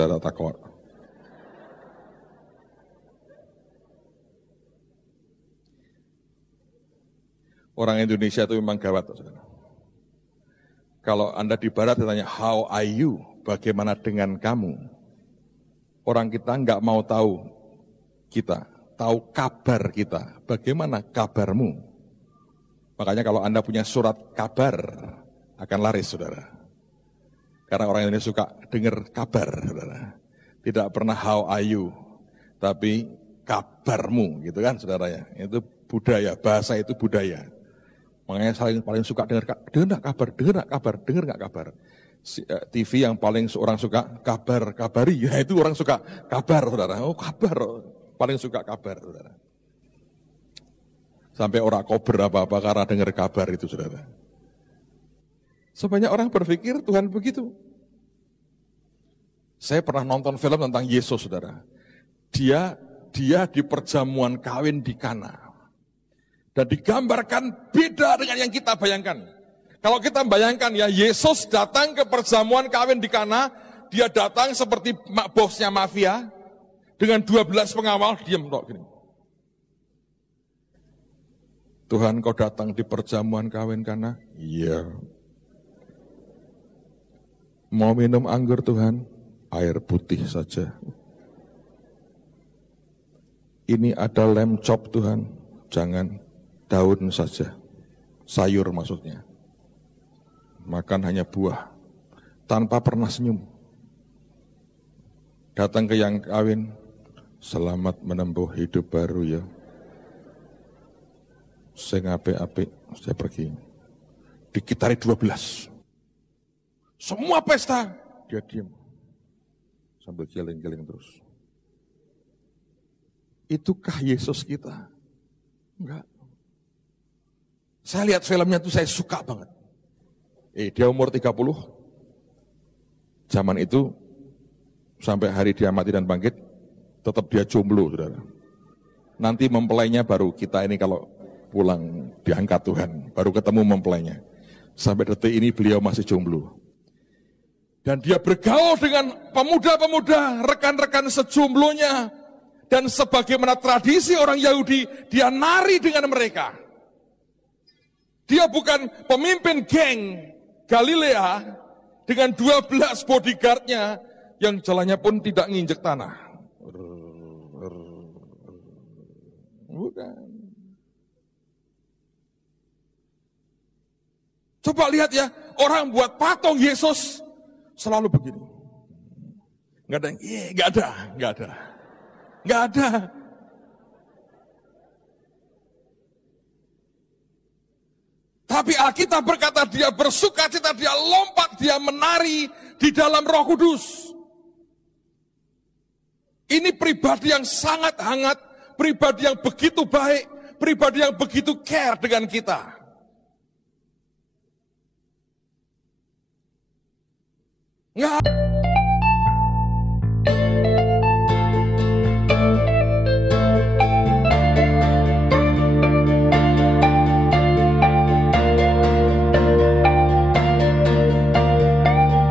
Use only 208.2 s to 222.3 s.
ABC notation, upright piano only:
X:1
M:4/4
L:1/8
Q:1/4=119
K:Dm
V:1 name="Upright piano"
z8 | z8 | z8 | [F,DAd]2 [F,DAd]2 [F,DAd]2 [F,DAf]2 |
[F,DAd]2 [F,DAd]2 [F,DAd]2 [F,DAd]2 | [F,DBd]2 [F,DBf]2 [F,DBc]2 [F,DBd]2 | [F,DBe]2 [F,DBf]2 [F,DBd]2 [F,DBd]2 |]
V:2 name="Upright piano" clef=bass
z8 | z8 | z8 | [D,,D,]8 |
[D,,D,]8 | [D,,D,]8 | [D,,D,]8 |]